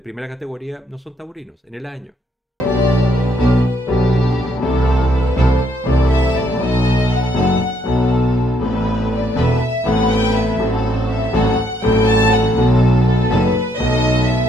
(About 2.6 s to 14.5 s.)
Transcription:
<<
  \new Staff \with { instrumentName = "Violin section" } { \time 4/4 \key a \dorian \tempo 4 = 121 d''4 b'2 r4 | r4 b'8 c''4 d''8 e''8 d''8 | dis''4 fis''2 r4 | r4 d''8 e''4 fis''8 g''8 e''8 |
r4 e''8 fis''4 g''8 a''8 fis''8 | r4 a'8 b'4 dis''4 e''8 | }
  \new Staff \with { instrumentName = "String section" } { \time 4/4 \key a \dorian <b d' g'>4. <b d' g'>8 r8 <b d' g'>4. | <c' e' a'>4. <c' e' a'>8 r8 <c' e' a'>4. | <b dis' a'>4. <b dis' a'>8 r8 <b dis' a'>4. | <a' b'>4. <c' a' b'>8 r8 <a' b'>4. |
<c' fis' a'>4. <c' fis' a'>8 r8 <c' fis' a'>4. | <b dis' a'>4. <b dis' a'>8 r8 <b dis' a'>4. | }
  \new Staff \with { instrumentName = "Grand piano" } { \clef bass \time 4/4 \key a \dorian << { <b,, b, d g b g'>4. <b,, b, d g b g'>8 r8 <b,, b, d g b g'>4. | <c, c e a c' a'>4. <c, c e a c' a'>8 r8 <c, c e a c' a'>4. | <b,, b, fis b dis' a'>4. <fis,, fis, fis b dis' a'>8 r8 <b,, b, fis b dis' a'>4. | <a,, a, e b c' a'>4. <e,, e, e b c' a'>8 r8 <a,, a, e b c' a'>4. |
<a,, a, fis a c' a'>4. <a,, a, fis a c' a'>8 r8 <a,, a, fis a c' a'>4. | <b,, b, dis a b fis'>4. <fis,, fis, dis a b fis'>8 r8 <b,, b, dis a b fis'>4. | } \\ { r2. r8 r32 a,,32 ais,,32 b,,32 | r2. r8 r32 gis,,32 a,,32 ais,,32 | r1 | r1 |
r1 | r1 | } >> }
  \new Staff \with { instrumentName = "Double bass" } { \clef bass \time 4/4 \key a \dorian b,,4. b,,8 r8 b,,4 ais,,8 | c,4. c,8 r8 c,4 a,,8 | b,,4. fis,,8 r8 b,,4. | a,,4. e,,8 r8 a,,4. |
a,,4. a,,8 r8 a,,4. | b,,4. fis,,8 r8 b,,4. | }
>>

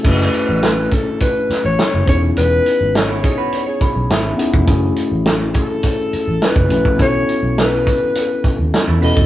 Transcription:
<<
  \new Staff \with { instrumentName = "Alto saxophone" } { \time 4/4 \key fis \dorian \tempo 4 = 104 b'4. a'8 b'8. cis''8. cis''8 | b'4 cis''2 r4 | r4. a'4. b'4 | cis''4 b'2 r8 dis''8 | }
  \new Staff \with { instrumentName = "Clean electric guitar" } { \time 4/4 \key fis \dorian r1 | r4 r16 <b e'>16 <dis' gis'>16 <fis' b'>8 <gis' cis''>4. r16 | r1 | r2. r16 <e' a'>16 <fis' b'>16 <e' a'>16 | }
  \new Staff \with { instrumentName = "Tine electric piano" } { \time 4/4 \key fis \dorian <a cis' e' fis' gis'>4 r2 r8 <b cis' dis' e' gis'>8~ | <b cis' dis' e' gis'>4 r4. b''8 e''8 <b cis' dis' e' gis' fis''>8 | <a cis' e' fis' gis'>4 r2 r8 <a cis' e' fis' b'>8 | <b cis' e' fis' a'>4 r2 r8 <b cis' e' fis' a'>8 | }
  \new Staff \with { instrumentName = "Fingered electric bass" } { \clef bass \time 4/4 \key fis \dorian fis,,8 r16 a,,4 r4 a,,16 r16 fis,,16 e,,8 | e,,8 r16 gis,,4 r4 b,,16 gis,,8 r16 eis,,16 | fis,,8 r16 a,,4 r4 a,,16 r16 fis,,16 ais,,8 | b,,8 r16 b,,4 r4 dis,16 r16 e,16 e,,16 eis,,16 | }
  \new DrumStaff \with { instrumentName = "Drums" } \drummode { \time 4/4 <cymc bd>16 sn16 hh8 <hh sn>8 <hh bd>8 <hh bd>8 <hh sn>8 <hh sn>8 <hh bd>8 | hh8 hh8 <hh sn>8 <hh bd>8 hh8 <hh bd>8 <hh sn>8 hh16 bd16 | <hh bd>8 hh8 <hh sn>8 <hh bd>8 <hh bd>8 hh8 <hh sn>16 bd16 hh16 bd16 | <hh bd>8 hh8 <hh sn>8 <hh bd>8 hh8 <hh bd>8 <hh sn>8 hho16 bd16 | }
>>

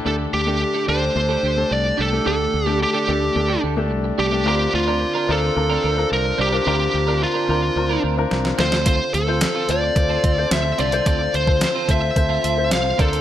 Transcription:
<<
  \new Staff \with { instrumentName = "Lead electric guitar" } { \time 4/4 \key f \major \tempo 4 = 109 a'8 g'4 c''4. d''8 a'8 | a'4 g'4. r4 g'8 | g'8 f'4 a'4. bes'8 g'8 | g'4 f'4. r4 c''8 |
c''8 a'4 d''4. e''8 d''8 | d''8 c''4 e''4. f''8 a'8 | }
  \new Staff \with { instrumentName = "Clean electric guitar" } { \time 4/4 \key f \major <d' g' a'>16 r8 <d' g' a'>16 r16 <d' g' a'>16 <d' g' a'>16 r8 <d' g' a'>16 <d' g' a'>16 r8. <d' g' a'>16 <d' g' a'>16 | <d' g' a'>16 r8 <d' g' a'>16 r16 <d' g' a'>16 <d' g' a'>16 r8 <d' g' a'>16 <d' g' a'>16 r8. <d' g' a'>16 <d' g' a'>16 | <c' d' bes'>16 r8 <c' d' bes'>16 r16 <c' d' bes'>16 <c' d' bes'>16 r8 <c' d' bes'>16 <c' d' bes'>16 r8. <c' d' bes'>16 <c' d' bes'>16 | <c' d' bes'>16 r8 <c' d' bes'>16 r16 <c' d' bes'>16 <c' d' bes'>16 r8 <c' d' bes'>16 <c' d' bes'>16 r8. <c' f' a'>16 <c' f' a'>16 |
<c' f' a'>16 r8 <c' f' a'>16 r16 <c' f' a'>16 <c' f' a'>16 r8 <c' f' a'>16 <c' f' a'>16 r8. <c' f' a'>16 <c' f' a'>16 | <c' f' a'>16 r8 <c' f' a'>16 r16 <c' f' a'>16 <c' f' a'>16 r8 <c' f' a'>16 <c' f' a'>16 r8. <c' d' bes'>16 <c' d' bes'>16 | }
  \new Staff \with { instrumentName = "Grand piano" } { \time 4/4 \key f \major <a d' g' a'>8 r16 <a d' g' a'>8 r16 <a d' g' a'>16 r16 <a d' g' a'>8 r16 <a d' g' a'>8. r16 <a d' g' a'>16 | <a d' g' a'>8 r16 <a d' g' a'>8 r16 <a d' g' a'>16 r16 <a d' g' a'>8 r16 <a d' g' a'>8. r16 <a d' g' a'>16 | <c' d' f' bes'>8 r16 <c' d' f' bes'>8 r16 <c' d' f' bes'>16 r16 <c' d' f' bes'>8 r16 <c' d' f' bes'>8. r16 <c' d' f' bes'>16 | <c' d' f' bes'>8 r16 <c' d' f' bes'>8 r16 <c' d' f' bes'>16 r16 <c' d' f' bes'>8 r16 <c' d' f' bes'>8. <c' f' a' c''>8~ |
<c' f' a' c''>8 r16 <c' f' a' c''>8 r16 <c' f' a' c''>16 r16 <c' f' a' c''>8 r16 <c' f' a' c''>8. r16 <c' f' a' c''>16 | <c' f' a' c''>8 r16 <c' f' a' c''>8 r16 <c' f' a' c''>16 r16 <c' f' a' c''>8 r16 <c' f' a' c''>8. <d' f' bes' c''>8 | }
  \new Staff \with { instrumentName = "Grand piano" } { \clef bass \time 4/4 \key f \major d4. r2 r8 | d4. r2 r8 | d4. r2 r8 | d4. r2 d8~ |
d4 r2 r8 d8~ | d4 r2 r8 d8 | }
  \new Staff \with { instrumentName = "Fretless electric bass" } { \clef bass \time 4/4 \key f \major d,8 d,8. r16 d,8 d,8 d,8 c,8 c,8 | d,8 d,8. r16 d,8 d,8 d,8 c,8 c,8 | d,8 d,8. r16 d,8 d,8 d,8 c,8 c,8 | d,8 d,8. r16 d,8 d,8 d,8 c,8 d,8~ |
d,8 d,8. r16 d,8 d,8 d,8 d,8 c,8 | d,8 d,8. r16 d,8 d,8 d,8 c,8 d,8 | }
  \new DrumStaff \with { instrumentName = "Drums" } \drummode { \time 4/4 r4 r4 r4 r4 | r4 r4 r4 r4 | r4 r4 r4 r4 | r4 r4 r4 sn16 sn16 sn16 sn16 |
<hh bd>8 hh8 <hh sn>8 hh8 <hh bd>8 <hh bd>8 <hh sn>8 hh16 hh16 | <hh bd>8 hh16 bd16 <hh sn>8 <hh bd>8 <hh bd>8 hh8 <hh sn>8 <hh bd>16 hh16 | }
>>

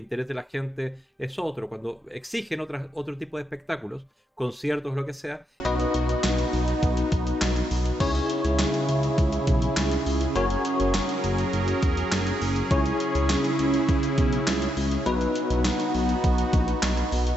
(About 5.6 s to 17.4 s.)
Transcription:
<<
  \new Staff \with { instrumentName = "Tine electric piano" } { \time 4/4 \key cis \dorian \tempo 4 = 102 <dis' fis' b' dis''>1 | <cis' e' gis' cis''>1 | <cis' fis' ais' cis''>1 | <cis' e' gis' cis''>1 |
<b dis' fis' b'>1 | }
  \new Staff \with { instrumentName = "Analog synth pad" } { \time 4/4 \key cis \dorian << { <dis' fis'>1 | <cis e' gis'>1 | <fis ais'>1 | <cis e'>1 |
<dis' fis'>1 | } \\ { b1 | cis'1~ | cis'1~ | cis'1 |
b1 | } >> }
  \new Staff \with { instrumentName = "Analog synth bass" } { \clef bass \time 4/4 \key cis \dorian b,,8 b,,8 b,,8 b,,8 b,,8 b,,8 b,,8 b,,8 | cis,8 r16 cis,8 r16 cis,8 cis,8 b,,8 cis,8 cis,8 | fis,,8 r16 fis,,8 r16 fis,,8 fis,,8 e,,8 fis,,8 fis,,8 | cis,8 r16 cis,8 r16 cis,8 cis,8 b,,8 cis,8 cis,8 |
b,,8 r16 b,,8 r16 b,,8 b,,8 ais,,8 b,,8 b,,8 | }
  \new DrumStaff \with { instrumentName = "Drums" } \drummode { \time 4/4 hh16 hh16 hh16 hh16 <hc hh sn>16 hh16 hho16 hh16 <hh bd>16 hh16 <hh bd>16 hh16 <hc hh sn>16 hh16 hho16 hh16 | <cymc hh bd>16 hh16 hh16 hh16 <hc hh sn>16 hh16 hh16 hh16 <hh bd>16 hh16 <hh bd>16 hh16 <hc hh sn>16 hh16 hho16 hh16 | hh16 hh16 hh16 hh16 <hc hh sn>16 hh16 hh16 hh16 hh16 hh16 <hh bd>16 hh16 <hc hh sn>16 hh16 hho16 hh16 | <hh bd>16 hh16 hh16 hh16 <hc hh sn>16 hh16 hh16 hh16 <hh bd>16 hh16 <hh bd>16 hh16 <hc hh sn>16 hh16 hho16 hh16 |
hh16 hh16 hh16 hh16 <hc hh sn>16 hh16 hho16 hh16 <hh bd>16 hh16 <hh bd>16 hh16 <hc hh sn>16 hh16 hho16 hh16 | }
>>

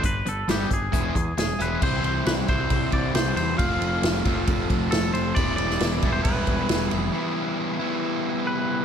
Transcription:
<<
  \new Staff \with { instrumentName = "Clean electric guitar" } { \time 4/4 \key e \phrygian \tempo 4 = 135 b'8 a'8 g'8 gis'4. gis'8 b'8 | c''8 c''8 b'8 c''4 d''8 c''8 c''8 | f''2 r4 a'8 c''8 | d''8 d''4~ d''16 c''16 b'2~ |
b'2. b'4 | }
  \new Staff \with { instrumentName = "Overdriven electric guitar" } { \time 4/4 \key e \phrygian r4 <d g b d'>8 r8 <e gis b e'>8 r4 <e gis b e'>8 | <c e g c' e'>4. <c e g c' e'>2~ <c e g c' e'>8 | <f a c' f'>4. <f a c' f'>2~ <f a c' f'>8 | <e g b e'>4. <e g b e'>2~ <e g b e'>8 |
<e g b e'>4. <e g b e'>2~ <e g b e'>8 | }
  \new Staff \with { instrumentName = "Picked electric bass" } { \clef bass \time 4/4 \key e \phrygian g,,8 g,,8 g,,8 g,,8 e,,8 e,8 e,,8 e,,8 | c,8 c,8 c,8 c,8 c,8 c,8 c,8 e,8 | f,,8 f,,8 f,,8 f,,8 f,,8 f,,8 f,,8 f,,8 | e,,8 e,,8 e,,8 e,,8 e,,8 e,,8 e,,8 f,,8 |
r1 | }
  \new DrumStaff \with { instrumentName = "Drums" } \drummode { \time 4/4 <hh bd>8 hh8 <hh sn>8 <hh bd>8 <hh bd>8 <hh bd>8 <hh sn>8 hh8 | <cymc bd>8 cymr8 <cymr sn>8 <bd cymr>8 <bd cymr>8 <bd cymr>8 <cymr sn>8 cymr8 | <bd cymr>8 cymr8 <cymr sn>8 <bd cymr>8 <bd cymr>8 <bd cymr>8 <cymr sn>8 cymr8 | <bd cymr>8 cymr16 sn16 <cymr sn>8 <bd cymr>8 <bd cymr>8 <bd cymr>8 <cymr sn>8 cymr8 |
r4 r4 r4 r4 | }
>>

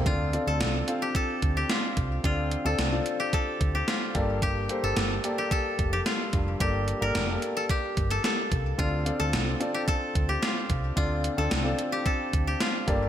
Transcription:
<<
  \new Staff \with { instrumentName = "Grand piano" } { \time 4/4 \key d \minor \tempo 4 = 110 <c' f' a' d''>8 <c' f' a' d''>4 <c' f' a' f''>4.~ <c' f' a' f''>16 r8. | <c' f' a' d''>8. <c' f' a' d''>8 <c' f' a' d''>4.~ <c' f' a' d''>16 r8 <bes g' a' d''>8~ | <bes g' a' d''>8 <bes g' a' c''>4 <bes g' a' d''>4.~ <bes g' a' d''>16 r8. | <bes g' a' d''>8. <bes g' a' d''>8 <bes g' a' d''>4.~ <bes g' a' d''>16 r4 |
<c' f' a' d''>8 <c' f' a' d''>4 <c' f' a' d''>4.~ <c' f' a' d''>16 r8. | <c' f' a' d''>8. <c' f' a' d''>8 <c' f' a' d''>4.~ <c' f' a' d''>16 r8 <bes g' a' d''>8 | }
  \new Staff \with { instrumentName = "Grand piano" } { \clef bass \time 4/4 \key d \minor d4. r2 r8 | d4. r2 g,8~ | g,4 r2 r8 g,8~ | g,4 r2. |
d4. r2 r8 | d4. r2 g,8 | }
  \new Staff \with { instrumentName = "Koto" } { \time 4/4 \key d \minor f'8. a'4 g'16 a'8. g'16 f'8. r16 | f'8. a'4 g'16 a'8. g'16 f'8. r16 | g'8. a'4 g'16 a'8. g'16 f'8. r16 | g'8. bes'4 a'16 g'8. a'16 a'8. r16 |
f'8. a'4 g'16 a'8. g'16 f'8. r16 | f'8. a'4 g'16 a'8. g'16 f'8. r16 | }
  \new Staff \with { instrumentName = "Fretless electric bass" } { \clef bass \time 4/4 \key d \minor d,8. d,16 c,8 r4 d,8 r8 c,8 | d,8. d,16 c,8 r4 d,8 r8 g,,8~ | g,,8. g,,16 g,,8 r4 f,,8 r8 f,,8 | g,,8. g,,16 f,,8 r4 g,,8 r8 c,8 |
d,8. d,16 c,8 r4 d,8 r8 c,8 | d,8. d,16 c,8 r4 d,8 r8 g,,8 | }
  \new DrumStaff \with { instrumentName = "Drums" } \drummode { \time 4/4 <hh bd>8 hh8 <hh sn>8 hh8 <hh bd>8 <hh bd>8 <hh sn>8 <hh bd>8 | <hh bd>8 hh8 <hh sn>8 hh8 <hh bd>8 <hh bd>8 <hh sn>8 <hh bd>8 | <hh bd>8 hh8 <hh sn>8 hh8 <hh bd>8 <hh bd>8 <hh sn>8 <hh bd>8 | <hh bd>8 hh8 <hh sn>8 hh8 <hh bd>8 <hh bd>16 hh16 <hh sn>8 <hh bd>8 |
<hh bd>8 hh8 <hh sn>8 hh8 <hh bd>8 <hh bd>8 <hh sn>8 <hh bd>8 | <hh bd>8 hh8 <hh sn>8 hh8 <hh bd>8 <hh bd>8 <hh sn>8 <hh bd>8 | }
>>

